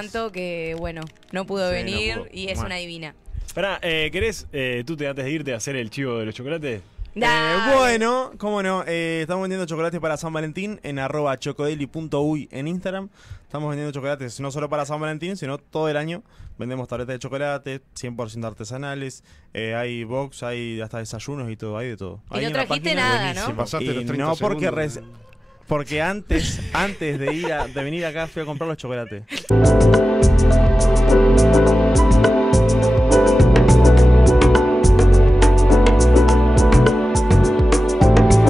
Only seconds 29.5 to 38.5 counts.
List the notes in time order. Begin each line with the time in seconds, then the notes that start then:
Already playing: A1 A3 C4 D4 G4 B4
29.62 A3 C4 D4 E5, kick, shaker
29.66 G4 B4
29.80 A1, shaker
29.93 E5, cross-stick, shaker
30.22 E1 G4, kick, shaker
30.39 shaker
30.51 E5, shaker
30.66 kick
30.79 E5, shaker
30.96 shaker
31.08 A3 C4 D4 G4 B4, shaker
31.37 A1 E5, shaker
31.52 A3 C4 D4 G4 B4, shaker
31.67 E5, shaker
31.93 A3 C4 D4 G4, kick, shaker
31.97 G4 B5
32.11 A1, shaker
32.24 E5, cross-stick, shaker
32.53 A1 C5, kick, shaker
32.69 shaker
32.82 C5, shaker
32.97 kick
33.09 G1 A3 C4 D4 G4 B4 C5, shaker
33.26 G4, shaker
33.38 B1 A3 B3 D4 F#4 B4, kick, shaker
33.56 high bongo
33.68 B1 A5, shaker
33.82 A3 B3 D4 F#4 B4, shaker
33.97 F#4, high bongo, shaker
34.24 A3 B3 D4 F#4, kick, shaker
34.28 F#4 B4
34.41 B1, high bongo, shaker
34.55 A5, cross-stick, shaker
34.83 F#1 F#4, kick, shaker
34.99 high bongo, shaker
35.12 F#4, shaker
35.28 kick
35.42 A5, high bongo, shaker
35.58 shaker
35.69 A3 B3 D4 F#4 B4, shaker
35.86 high bongo
35.99 B1 F#4, shaker
36.13 A3 B3 D4 F#4 B4, shaker
36.28 A5, high bongo, shaker
36.54 A3 B3 D4 F#4, kick
36.58 F#4 B4, shaker
36.72 B1, high bongo, shaker
36.86 F#4, cross-stick, shaker
37.15 A5, kick, shaker
37.30 F#1, high bongo, shaker
37.44 F#4, shaker
37.59 kick
37.72 F#4, high bongo, shaker
37.89 shaker
38.00 A1 G3 A3 C4 D4 E4 G4 C5 G5, kick, shaker
38.17 high bongo
38.30 A1 G4, shaker
38.44 A3 D4 E4 G4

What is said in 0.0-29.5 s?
Anto que, bueno, no pudo Sí, venir no pudo. y es Bueno. una divina. Pará, eh, ¿querés eh, tú te antes de irte a hacer el chivo de los chocolates? Eh, bueno, cómo no, eh, estamos vendiendo chocolates para San Valentín en arroba chocodeli.uy en Instagram. Estamos vendiendo chocolates no solo para San Valentín, sino todo el año. Vendemos tabletas de chocolate, 100% artesanales. eh, hay box, hay hasta desayunos y todo, hay de todo. Y Hay no trajiste nada, buenísima. ¿no? Pasaste Y los 30 no porque segundos. res- porque antes antes de ir a, de venir acá fui a comprar los chocolates.